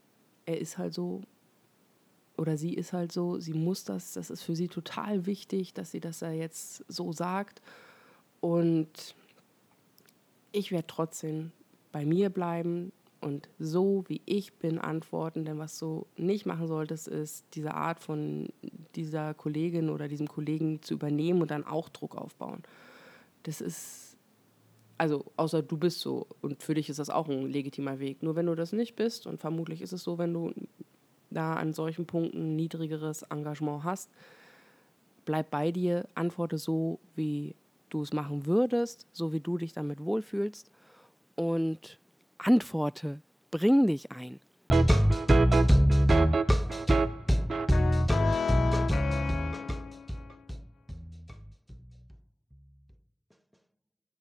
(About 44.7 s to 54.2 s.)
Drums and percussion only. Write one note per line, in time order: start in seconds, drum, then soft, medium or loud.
44.72 closed hi-hat soft
44.88 kick loud
44.88 cross-stick loud
44.88 closed hi-hat medium
45.12 closed hi-hat soft
45.28 kick medium
45.28 closed hi-hat medium
45.52 closed hi-hat medium
45.68 kick loud
45.68 closed hi-hat medium
45.91 closed hi-hat soft
46.09 kick medium
46.09 closed hi-hat medium
46.49 kick loud
46.49 cross-stick loud
46.49 closed hi-hat medium
46.72 closed hi-hat medium
46.87 kick loud
46.87 closed hi-hat medium
47.28 kick loud
47.28 closed hi-hat medium
47.69 kick medium
47.69 closed hi-hat medium
47.92 closed hi-hat soft
48.08 kick loud
48.08 cross-stick loud
48.08 closed hi-hat medium
48.32 closed hi-hat soft
48.48 kick medium
48.48 closed hi-hat medium
48.71 cross-stick medium
48.71 closed hi-hat medium
48.88 kick loud
48.88 closed hi-hat medium
49.11 closed hi-hat medium
49.29 kick medium
49.29 closed hi-hat medium
49.53 cross-stick medium
49.69 kick loud
49.69 cross-stick loud
49.69 closed hi-hat medium
49.91 closed hi-hat soft
50.08 kick loud
50.08 closed hi-hat medium
50.49 kick loud
50.49 closed hi-hat medium
50.89 kick medium
50.89 closed hi-hat medium
51.12 closed hi-hat soft
51.28 kick loud
51.28 cross-stick loud
51.28 closed hi-hat medium
51.52 closed hi-hat soft
51.68 kick medium
51.68 closed hi-hat medium
51.91 closed hi-hat medium
52.10 kick loud
52.89 kick loud
53.30 snare medium
53.53 snare medium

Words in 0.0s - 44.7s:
er ist halt so oder sie ist halt so, sie muss das, das ist für sie total wichtig, dass sie das ja jetzt so sagt. Und ich werde trotzdem bei mir bleiben und so wie ich bin antworten, denn was du nicht machen solltest, ist diese Art von dieser Kollegin oder diesem Kollegen zu übernehmen und dann auch Druck aufbauen. Das ist, also außer du bist so und für dich ist das auch ein legitimer Weg. Nur wenn du das nicht bist und vermutlich ist es so, wenn du da an solchen Punkten niedrigeres Engagement hast, bleib bei dir, antworte so, wie du es machen würdest, so wie du dich damit wohlfühlst und antworte, bring dich ein